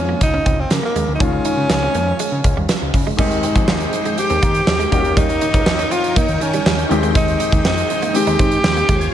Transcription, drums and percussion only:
0.21 kick, closed hi-hat
0.46 kick, closed hi-hat
0.70 snare, closed hi-hat
0.96 closed hi-hat
1.20 kick, closed hi-hat
1.45 closed hi-hat
1.70 snare, closed hi-hat
1.94 closed hi-hat
2.19 closed hi-hat
2.44 kick, closed hi-hat
2.69 snare, closed hi-hat
2.94 kick, open hi-hat
3.18 kick, crash
3.31 closed hi-hat
3.43 closed hi-hat
3.56 kick, closed hi-hat
3.68 snare
3.80 closed hi-hat
3.93 closed hi-hat
4.05 closed hi-hat
4.18 closed hi-hat
4.30 closed hi-hat
4.42 kick, closed hi-hat
4.55 closed hi-hat
4.67 snare
4.80 closed hi-hat
4.92 kick, closed hi-hat
5.05 closed hi-hat
5.17 kick, closed hi-hat
5.29 closed hi-hat
5.41 closed hi-hat
5.54 kick, closed hi-hat
5.66 snare
5.79 closed hi-hat
5.91 closed hi-hat
6.04 closed hi-hat
6.16 kick, closed hi-hat
6.28 closed hi-hat
6.41 closed hi-hat
6.53 closed hi-hat
6.66 snare
6.79 closed hi-hat
6.91 closed hi-hat
7.03 closed hi-hat
7.15 kick, closed hi-hat
7.28 closed hi-hat
7.40 closed hi-hat
7.52 kick, closed hi-hat
7.65 snare
7.77 closed hi-hat
7.90 closed hi-hat
8.02 closed hi-hat
8.15 closed hi-hat
8.27 closed hi-hat
8.39 kick, closed hi-hat
8.51 closed hi-hat
8.64 snare
8.77 closed hi-hat
8.89 kick, closed hi-hat
9.01 closed hi-hat

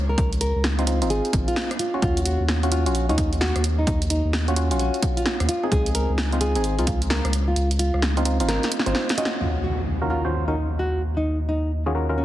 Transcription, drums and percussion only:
0.18 kick, closed hi-hat
0.33 closed hi-hat
0.41 closed hi-hat
0.64 snare
0.79 closed hi-hat
0.87 closed hi-hat
1.02 closed hi-hat
1.10 closed hi-hat
1.25 closed hi-hat
1.33 kick, closed hi-hat
1.48 closed hi-hat
1.56 snare
1.71 cross-stick, closed hi-hat
1.79 closed hi-hat
2.02 kick, closed hi-hat
2.17 closed hi-hat
2.26 closed hi-hat
2.49 snare
2.63 closed hi-hat
2.72 closed hi-hat
2.86 closed hi-hat
2.95 closed hi-hat
3.09 closed hi-hat
3.18 kick, closed hi-hat
3.33 closed hi-hat
3.41 snare
3.56 cross-stick, closed hi-hat
3.64 closed hi-hat
3.87 kick, closed hi-hat
4.02 closed hi-hat
4.10 closed hi-hat
4.33 snare
4.48 closed hi-hat
4.56 closed hi-hat
4.71 closed hi-hat
4.79 closed hi-hat
4.94 closed hi-hat
5.02 kick, closed hi-hat
5.17 closed hi-hat
5.26 snare
5.40 cross-stick, closed hi-hat
5.49 closed hi-hat
5.72 kick, closed hi-hat
5.86 closed hi-hat
5.95 closed hi-hat
6.18 snare
6.32 closed hi-hat
6.41 closed hi-hat
6.55 closed hi-hat
6.64 closed hi-hat
6.79 closed hi-hat
6.87 kick, closed hi-hat
7.02 closed hi-hat
7.10 snare
7.25 cross-stick, closed hi-hat
7.33 closed hi-hat
7.56 closed hi-hat
7.71 closed hi-hat
7.79 closed hi-hat
7.94 cross-stick
8.02 snare
8.17 closed hi-hat
8.25 closed hi-hat
8.40 closed hi-hat
8.49 snare, closed hi-hat
8.63 snare, closed hi-hat
8.72 closed hi-hat
8.79 snare
8.86 closed hi-hat
8.95 snare
9.09 snare, closed hi-hat
9.18 closed hi-hat
9.25 snare

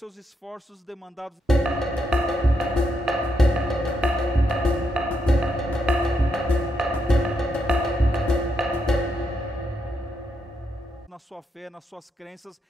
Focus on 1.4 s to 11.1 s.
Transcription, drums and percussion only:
1.49 bombo low, cowbell, djembe bass
1.66 bombo rim
1.81 bombo rim, cowbell, djembe slap
1.97 bombo rim, cowbell, djembe slap
2.12 bombo rim, djembe bass
2.29 cowbell, djembe tone
2.44 bombo low
2.60 bombo rim, cowbell, djembe slap
2.76 cowbell, djembe bass
2.92 djembe slap
3.08 bombo rim, cowbell
3.23 djembe tone
3.39 bombo low, cowbell, djembe bass
3.56 bombo rim
3.70 bombo rim, cowbell, djembe slap
3.85 bombo rim, cowbell, djembe slap
4.03 bombo rim, djembe bass
4.19 cowbell, djembe tone
4.36 bombo low
4.49 bombo rim, cowbell, djembe slap
4.65 cowbell, djembe bass
4.80 djembe slap
4.96 bombo rim
5.11 djembe slap, djembe tone
5.26 bombo low, cowbell, djembe bass
5.43 bombo rim
5.57 bombo rim, cowbell, djembe slap
5.73 bombo rim, cowbell, djembe slap
5.88 bombo rim, djembe bass
6.02 cowbell, djembe tone
6.19 bombo low
6.34 bombo rim, cowbell, djembe slap
6.49 cowbell, djembe bass
6.63 djembe slap
6.80 bombo rim, cowbell
6.94 djembe slap, djembe tone
7.09 bombo rim, bombo low, cowbell, djembe bass
7.25 bombo rim, djembe slap
7.39 cowbell
7.54 bombo rim, cowbell, djembe slap
7.69 bombo rim, djembe bass
7.84 bombo rim, cowbell, djembe tone
8.00 bombo low
8.14 bombo rim, cowbell, djembe slap
8.28 bombo rim, cowbell, djembe bass
8.44 djembe slap
8.58 bombo rim, cowbell, djembe slap
8.73 bombo rim, djembe slap, djembe tone
8.88 bombo low, cowbell, djembe bass

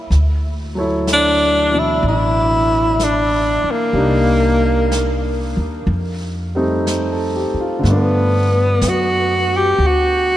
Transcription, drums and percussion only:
0.11 brush sweep, snare
1.07 brush sweep, snare, hi-hat pedal
2.04 brush sweep
2.99 brush sweep, snare, hi-hat pedal
3.96 brush sweep
4.92 brush sweep, snare, hi-hat pedal
5.89 brush sweep
6.87 brush sweep, snare, hi-hat pedal
7.85 brush sweep, snare
8.81 brush sweep, snare, hi-hat pedal
9.79 brush sweep

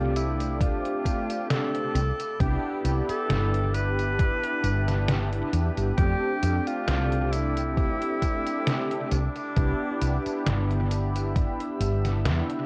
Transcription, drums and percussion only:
0.16 closed hi-hat, tambourine
0.40 closed hi-hat, tambourine
0.61 kick, closed hi-hat, tambourine
0.86 closed hi-hat
1.06 kick, closed hi-hat, tambourine
1.30 closed hi-hat, tambourine
1.51 snare, closed hi-hat, tambourine
1.75 closed hi-hat
1.95 closed hi-hat, tambourine
2.20 closed hi-hat, tambourine
2.40 kick, closed hi-hat, tambourine
2.85 closed hi-hat, tambourine
3.09 closed hi-hat, tambourine
3.30 snare, closed hi-hat, tambourine
3.54 closed hi-hat
3.74 closed hi-hat, tambourine
3.99 closed hi-hat, tambourine
4.19 kick, closed hi-hat, tambourine
4.43 closed hi-hat
4.64 closed hi-hat, tambourine
4.88 snare, closed hi-hat, tambourine
5.08 snare, closed hi-hat, tambourine
5.33 closed hi-hat
5.53 closed hi-hat, tambourine
5.78 closed hi-hat, tambourine
5.98 kick, closed hi-hat, tambourine
6.43 closed hi-hat, tambourine
6.67 closed hi-hat, tambourine
6.88 snare, closed hi-hat, tambourine
7.12 closed hi-hat
7.33 closed hi-hat, tambourine
7.57 closed hi-hat, tambourine
7.77 kick, closed hi-hat, tambourine
8.02 closed hi-hat
8.22 kick, closed hi-hat, tambourine
8.46 closed hi-hat, tambourine
8.67 snare, closed hi-hat, tambourine
8.91 closed hi-hat
9.11 closed hi-hat, tambourine
9.36 closed hi-hat, tambourine
9.56 kick, closed hi-hat, tambourine
10.01 closed hi-hat, tambourine
10.26 closed hi-hat, tambourine
10.46 snare, closed hi-hat, tambourine
10.70 closed hi-hat
10.91 closed hi-hat, tambourine
11.15 closed hi-hat, tambourine
11.36 kick, closed hi-hat, tambourine
11.60 closed hi-hat
11.81 closed hi-hat, tambourine
12.05 snare, closed hi-hat, tambourine
12.26 snare, closed hi-hat, tambourine
12.50 closed hi-hat

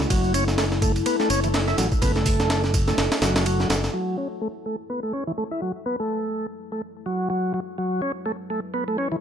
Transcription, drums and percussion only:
0.00 snare
0.10 kick, ride, tambourine
0.24 tambourine
0.34 ride, tambourine
0.48 snare, tambourine
0.58 snare, ride, tambourine
0.72 snare, tambourine
0.82 kick, ride, tambourine
0.96 ride, tambourine
1.06 ride, tambourine
1.20 snare, tambourine
1.30 ride, tambourine
1.44 ride, tambourine
1.54 snare, ride, tambourine
1.68 snare, tambourine
1.78 snare, ride, tambourine
1.92 kick, tambourine
2.02 kick, ride, tambourine
2.16 snare, tambourine
2.26 kick, open hi-hat, tambourine
2.40 snare, tambourine
2.50 snare, ride, tambourine
2.64 snare, tambourine
2.74 kick, ride, tambourine
2.87 snare, tambourine
2.98 snare, ride, tambourine
3.11 snare, ride, tambourine
3.22 snare, ride, tambourine
3.36 snare, ride, tambourine
3.46 ride, tambourine
3.60 snare, tambourine
3.70 snare, ride, tambourine
3.84 snare, tambourine

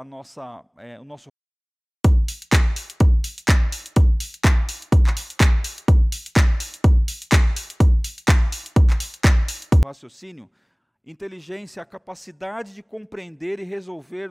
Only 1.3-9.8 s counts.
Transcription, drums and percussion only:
2.04 kick, closed hi-hat
2.28 open hi-hat
2.42 closed hi-hat
2.52 kick, clap, closed hi-hat
2.76 open hi-hat
2.90 closed hi-hat
3.00 kick, closed hi-hat
3.24 open hi-hat
3.38 closed hi-hat
3.48 kick, clap, closed hi-hat
3.72 open hi-hat
3.86 closed hi-hat
3.96 kick, closed hi-hat
4.20 open hi-hat
4.34 closed hi-hat
4.44 kick, clap, closed hi-hat
4.69 open hi-hat
4.82 closed hi-hat
4.92 kick, closed hi-hat
5.07 clap
5.17 open hi-hat
5.30 closed hi-hat
5.40 kick, clap, closed hi-hat
5.64 open hi-hat
5.78 closed hi-hat
5.88 kick, closed hi-hat
6.12 open hi-hat
6.26 closed hi-hat
6.36 kick, clap, closed hi-hat
6.60 open hi-hat
6.74 closed hi-hat
6.84 kick, closed hi-hat
7.08 open hi-hat
7.22 closed hi-hat
7.32 kick, clap, closed hi-hat
7.56 open hi-hat
7.70 closed hi-hat
7.80 kick, closed hi-hat
8.04 open hi-hat
8.18 closed hi-hat
8.28 kick, clap, closed hi-hat
8.52 open hi-hat
8.66 closed hi-hat
8.76 kick, closed hi-hat
8.90 clap, closed hi-hat
9.00 open hi-hat
9.14 closed hi-hat
9.24 kick, clap, closed hi-hat
9.48 open hi-hat
9.62 closed hi-hat
9.72 kick, closed hi-hat

